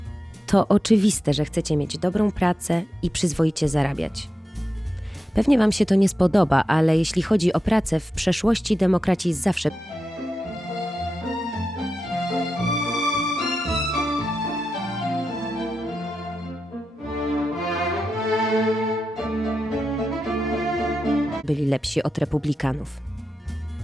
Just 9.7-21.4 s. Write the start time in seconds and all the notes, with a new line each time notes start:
Already playing: G3 C4 G4 G5
9.90 E2 E3 E5
10.17 C4 G4
10.44 D2 F3 F5
10.70 A#3 A#4
10.97 E2
11.24 A#3 C4 A#4 A#5
11.51 F2 A3 A5
11.78 G3 C4 A4 G5
12.04 C2 F3 F5
12.32 C4 A4
12.59 A#1 D4 D6
12.87 A#3 F4
13.13 A1
13.39 C4 F4 F6
13.66 D2 E4 E6
13.93 D4 F4 D6
14.20 A1 A3 A5
14.47 D4 F4
14.73 A#1 G3 D4 F4 G5
15.00 F3 C4 F5
15.27 C2 A3 A#3 E4 A5
15.55 G3 G5
15.84 F2 F3 A3 F4 F5
16.43 C4
16.71 A#3
16.99 D2 D3 D4
17.54 F2 F3 F4
17.94 G2 G3 G4
18.09 A2 A3 A4
19.16 D2 A3 D5 F5
19.44 A3 D5 F5
19.71 C#2 A3 C#4 E5
19.97 A3 E5
20.11 E4
20.24 D2 A3 F4 D5 F5
20.50 A3 D5 F5
20.77 D2 A3 D5 F5
21.04 A3 D4 D5 F5
21.30 C2 C4 E4 E5 G5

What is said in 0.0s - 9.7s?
To oczywiste, że chcecie mieć dobrą pracę i przyzwoicie zarabiać. Pewnie wam się to nie spodoba, ale jeśli chodzi o pracę, w przeszłości demokraci zawsze